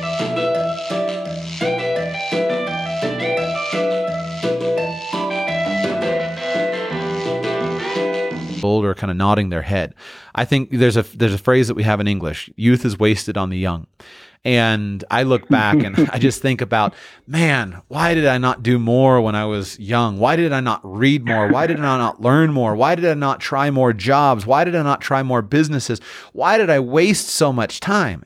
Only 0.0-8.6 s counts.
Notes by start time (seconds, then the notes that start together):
Already playing: E2
0.03 E5
0.19 B1 E4 G4 A4, cowbell, high conga, low conga, low timbale, short guiro
0.36 E4 G4 B4 E5, short guiro
0.55 E2, cowbell, high conga, long guiro
0.90 E4 G4 D5, cowbell, high conga, short guiro
1.08 short guiro
1.25 E2, cowbell, high conga, long guiro
1.61 B1 E4 G4 B4 G5, cowbell, high conga, short guiro
1.78 E4 G4 B4 E5, short guiro
1.96 E2 D5, cowbell, high conga, long guiro
2.14 G5
2.31 E4 G4 B4 E5, cowbell, high conga, short guiro
2.49 D5, low conga, short guiro
2.67 E2 G5, cowbell, high conga, long guiro
2.86 E5
3.02 B1 E4 G4 A4 D5, cowbell, high conga, low conga, short guiro
3.19 E4 G4 B4 G5, short guiro
3.37 E2 E5, cowbell, high conga, long guiro
3.55 D5
3.72 E4 G4 B4 E5, cowbell, high conga, short guiro
3.90 short guiro
4.07 E2, cowbell, high conga, long guiro
4.43 B1 E4 G4 B4, cowbell, high conga, short guiro
4.60 E4 G4 B4, short guiro
4.78 E2 A5, cowbell, high conga, long guiro
5.13 E4 G4 D5 B5, cowbell, high conga, short guiro
5.31 G5, short guiro
5.47 E2 E5, cowbell, high conga, long guiro
5.65 G2 E5, high timbale
5.83 F#2 E4 G4 B4 D5, cowbell, high conga, low conga, short guiro
5.90 low timbale
6.01 E2 E4 G4 B4 C5 E5, low timbale, short guiro
6.20 E2 B4 E5, long guiro
6.37 B4 C5 E5
6.54 E4 G4 B4, high conga, short guiro
6.72 A4 C5, short guiro
6.90 E2 G4 B4, low conga, long guiro
7.07 high conga
7.25 B1 E4 G4 B4, high conga, short guiro
7.43 E4 G4 A4 B4, short guiro
7.60 E2, low conga, long guiro
7.79 G4 B4
7.95 E4 G4 B4, high conga, short guiro
8.13 short guiro
8.31 E2, low conga, long guiro
8.49 high conga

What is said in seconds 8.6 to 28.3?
older are kind of nodding their head. I think there's a there's a phrase that we have in English, youth is wasted on the young. And I look back and I just think about, man, why did I not do more when I was young? Why did I not read more? Why did I not learn more? Why did I not try more jobs? Why did I not try more businesses? Why did I waste so much time?